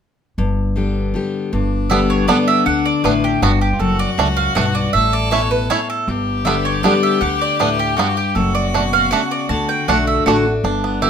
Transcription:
0.38 G1 G2
0.76 D3 G3 B3 G4
1.14 D3 G3 B3 G4
1.52 G1 G2 D4
1.90 D3 G3 B3 D4 G4 E5
2.10 C#5
2.28 D3 G3 B3 D4 G4 D5
2.48 E5
2.66 D2 D3 F#5
2.85 D5
3.04 A1 A2 G3 B3 D4 B4
3.24 G4
3.42 G1 G2 G3 B3 D4 F#4
3.61 G4
3.73 F4
3.79 F#1 F#2 F#4 A4
3.99 D5
4.18 C#2 F#2 A3 D4
4.37 F5
4.55 B1 G2 A3 D4 F#5
4.75 D5
4.93 A1 A2 A4 E5
5.13 D5
5.31 B2 A3 C#4 E4 C#5
5.51 B4
5.70 A2 A3 C#4 E4 C#5
5.90 A4
6.07 G1 G2 G4
6.45 D3 G3 B3 D4 G4 E5
6.65 C#5
6.83 D3 G3 B3 D4 G4 D5
7.03 E5
7.21 D2 D3 F#5
7.41 D5
7.59 A2 G3 B3 D4 B4
7.79 G4
7.97 G2 G3 B3 D4 F#4
8.17 G4
8.35 F#1 F#2 F#4 A4
8.55 D5
8.74 B2 A3 D4
8.93 F5
9.11 C#3 A3 D4 F#5
9.31 D5
9.49 D2 D3 F#4 A5
9.69 G5
9.88 B1 D3 A3 D4 F#4 F#5
10.07 E5
10.26 A1 D3 A3 D4 F#4 F#5
10.45 D4 F#4
10.64 G1 G2 D4
10.84 B3
11.02 D3 G3 B3 G4 E5

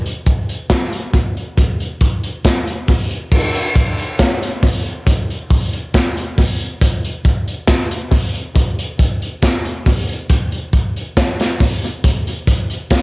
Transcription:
0.06 closed hi-hat
0.26 kick, closed hi-hat
0.49 closed hi-hat
0.70 kick, snare, closed hi-hat
0.93 closed hi-hat
1.14 kick, closed hi-hat
1.37 closed hi-hat
1.57 kick, closed hi-hat
1.80 closed hi-hat
2.01 kick, closed hi-hat
2.24 closed hi-hat
2.44 kick, snare, closed hi-hat
2.67 closed hi-hat
2.88 kick, open hi-hat
3.11 closed hi-hat
3.31 kick, crash
3.55 closed hi-hat
3.76 kick, closed hi-hat
3.98 closed hi-hat
4.19 kick, snare, closed hi-hat
4.43 closed hi-hat
4.63 kick, open hi-hat
4.87 closed hi-hat
5.07 kick, closed hi-hat
5.30 closed hi-hat
5.50 kick, open hi-hat
5.73 closed hi-hat
5.94 kick, snare, closed hi-hat
6.17 closed hi-hat
6.38 kick, open hi-hat
6.60 closed hi-hat
6.81 kick, closed hi-hat
7.04 closed hi-hat
7.25 kick, closed hi-hat
7.48 closed hi-hat
7.67 kick, snare, closed hi-hat
7.91 closed hi-hat
8.12 kick, open hi-hat
8.35 closed hi-hat
8.56 kick, closed hi-hat
8.79 closed hi-hat
8.99 kick, closed hi-hat
9.22 closed hi-hat
9.42 kick, snare, closed hi-hat
9.65 closed hi-hat
9.86 kick, open hi-hat
10.09 closed hi-hat
10.30 kick, closed hi-hat
10.52 closed hi-hat
10.73 kick, closed hi-hat
10.96 closed hi-hat
11.17 kick, snare, closed hi-hat
11.39 snare, closed hi-hat
11.60 kick, open hi-hat
11.84 closed hi-hat
12.04 kick, closed hi-hat
12.27 closed hi-hat
12.47 kick, closed hi-hat
12.70 closed hi-hat
12.90 kick, snare, closed hi-hat

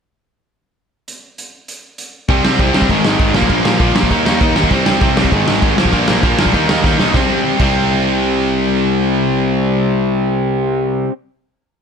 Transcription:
1.08 closed hi-hat
1.38 closed hi-hat
1.68 closed hi-hat
1.98 closed hi-hat
2.28 C2 C3 G3 C4, kick, crash
2.45 C2 C3 G3 C4, snare
2.59 C2 C3 G3 C4, kick, crash
2.74 C2 C3 G3 C4, snare
2.82 kick
2.89 G#1 G#2 D#3 G#3, kick, crash
3.05 G#1 G#2 D#3 G#3, snare
3.19 G#1 G#2 D#3 G#3, kick, crash
3.34 A#1 A#2 F3 A#3, snare
3.42 kick
3.50 A#1 A#2 F3 A#3, kick, crash
3.65 A#1 A#2 F3 A#3, snare
3.80 A#1 A#2 F3 A#3, kick, crash
3.95 A#1 A#2 F3 A#3, snare
4.03 kick
4.11 D#2 D#3 A#3 D#4, kick, crash
4.26 D#2 D#3 A#3 D#4, snare
4.40 D#2 D#3 A#3 D#4, kick, crash
4.56 D#2 D#3 A#3 D#4, snare
4.63 kick
4.71 C2 C3 G3 C4, kick, crash
4.86 C2 C3 G3 C4, snare
5.01 C2 C3 G3 C4, kick, crash
5.17 C2 C3 G3 C4, snare
5.25 kick
5.32 G#1 G#2 D#3 G#3, kick, crash
5.47 G#1 G#2 D#3 G#3, snare
5.62 G#1 G#2 D#3 G#3, kick, crash
5.78 A#1 A#2 F3 A#3, snare
5.85 kick
5.92 A#1 A#2 F3 A#3, kick, crash
6.07 A#1 A#2 F3 A#3, snare
6.23 A#1 A#2 F3 A#3, kick, crash
6.38 A#1 A#2 F3 A#3, snare
6.46 kick
6.53 D#2 D#3 A#3 D#4, kick, crash
6.69 D#2 D#3 A#3 D#4, snare
6.83 D#2 D#3 A#3 D#4, kick, snare
6.99 B1 D#3 A#3 D#4, snare
7.12 C2 C3 G3 C4, kick, snare
7.57 C2 C3 G3, kick, crash
7.62 C4

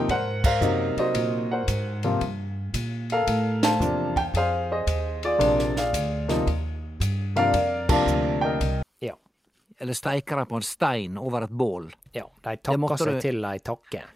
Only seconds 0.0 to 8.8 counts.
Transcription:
0.09 G#2 A#4 C5 F#5, kick, ride
0.44 A#4 C5 F5, kick, crash
0.61 F#2 C3 F#3 A#3 D#4, hi-hat pedal
0.97 F#4 C5 D#5, muted upright bass stroke, ride
1.14 A#2, kick, ride
1.51 A#4 C5 F#5
1.68 G#2, kick, hi-hat pedal, ride
2.03 C3 F3 A#3 F4, ride
2.21 G2, kick, ride
2.74 A#2, kick, hi-hat pedal, ride
3.10 A4 A#4 F5, ride
3.27 A2, kick, ride
3.63 C5 F5 A5, snare, ride
3.80 E2 C3 F3 A#3 D4, hi-hat pedal
4.16 G5, kick, ride
4.34 F2 G#4 C5 F5, kick, ride
4.72 G#4 C5 D#5
4.87 D#2, kick, hi-hat pedal, ride
5.23 F4 G#4 D5, ride
5.38 A#1 C3 F3 A#3 D4, kick, ride
5.59 snare
5.77 G#4 D5 F5, snare
5.93 D2, kick, hi-hat pedal, ride
6.28 C3 F3 A#3 D#4, snare, ride
6.47 D#2, kick, ride
7.00 G2, kick, hi-hat pedal, ride
7.36 C3 F3 A#3 D4 A#4 D5 F5, ride
7.53 F2, kick, ride
7.89 C3 F3 A#3 D4 D5 F5 A5, kick, crash
8.06 D2, hi-hat pedal
8.41 A#4 D#5 G5
8.60 C2, kick, ride

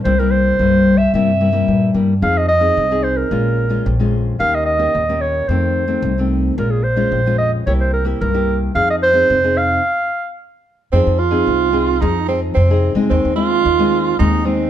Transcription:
0.04 C2 C3 G3 A#3 E4 C5
0.19 G3 A#3 E4 A#4
0.31 C5
0.59 C2 G2 G3 A#3 E4
0.98 E5
1.14 G2 C3 G3 A#3 E4 E5
1.41 G3 A#3 E4
1.52 G3 A#3 E4
1.68 G2 A#2
1.94 G2 G3 A#3 E4
2.22 F2 F3 C4 D#4 G#4 F5
2.37 D#5
2.48 D#5
2.60 C4 D#4 G#4
2.77 C2 C3
2.91 C4 D#4 G#4
3.03 C5
3.17 A#4
3.31 A#1 A#2 G#3 C#4 F4
3.69 G#3 C#4 F4
3.85 A#1 F2
4.00 G#3 C#4 F4
4.39 D#2 D#3 A#3 C#4 G4 F5
4.55 D#5
4.66 D#5
4.79 A#3 C#4 G4
4.94 D#2 A#2
5.09 A#3 C#4 G4
5.21 C#5
5.48 F2 D#3 A3 C4 C5
5.87 D#3 A3 C4
6.02 C2 C3
6.18 D#3 A3 C4
6.58 A#1 A#2 G#3 C#4 F4 A#4
6.71 G#4
6.83 C5
6.96 G#3 C#4 F4
7.12 A#1 F2
7.26 G#3 C#4 F4
7.38 D#5
7.66 C2 C3 A#3 E4 G4 C#5
7.80 C5
7.93 A#4
8.05 A#3 E4 G4
8.20 C2 G2 A#4
8.34 A#3 E4 G4
8.75 F2 F3 C4 D#4 G#4 F5
8.90 D#5
9.03 C5
9.13 C4 D#4 G#4
9.30 F2 C3
9.44 C4 D#4 G#4
9.57 F5
10.92 F2 F3 C4 D#4 G#4
11.07 F2
11.19 F4
11.31 C4 D#4 G#4
11.46 C2 C3
11.73 C4 D#4 G#4
12.01 F2 F3 C4 D#4 G#4
12.28 C4 D#4 G#4
12.55 F2 C3 C4
12.70 C4 D#4 G#4
12.95 F2 G#3 C4 D#4
13.10 D#2 D#3 C4
13.25 D#2
13.36 G#3 C4 D#4 F4
13.64 D#2 D#3
13.79 G#3 C4 D#4
14.19 D#2 D#3 G#3 C4 D#4
14.45 G#3 C4 D#4

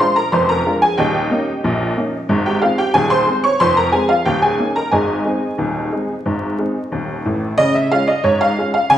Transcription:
0.00 G#3 D4 F4 C5 C6
0.16 A#4 A#5
0.32 F1 F2 C5 C6
0.49 A#4 A#5
0.66 G#3 D4 F4
0.82 G#4 G#5
0.97 D#1 D#2 G4 D#5 G5
1.31 A#3 C#4 D#4
1.64 A#1 A#2
1.97 A#3 C#4 D#4
2.29 G#1 G#2
2.46 G4 G5
2.62 G#3 C4 F4 F5
2.78 G4 G5
2.94 D#1 D#2 G#4 G#5
3.10 C5 C6
3.27 G#3 C4
3.44 C#5 C#6
3.60 F1 F2 C5 C6
3.77 A#4 A#5
3.92 G#3 C4 G#4 G#5
4.09 F4 F5
4.25 D#1 D#2 G4 G5
4.42 G#4 G#5
4.59 A#3 C#4 D#4
4.76 A#4 A#5
4.91 G#1 G#2 G#4 D#5 G#5
5.25 G#3 C4 D#4
5.58 D#1 D#2
5.92 G#3 C4 D#4
6.26 G#1 G#2
6.59 G#3 C4 D#4
6.92 D#1 D#2
7.25 A1 A2
7.58 C#3 D#5
7.75 E5
7.91 G#3 C#4 F4 F5
8.08 D#5
8.24 G#2 C#5
8.41 F5
8.58 G#3 C#4 F4
8.74 F5
8.90 C#3 G#5

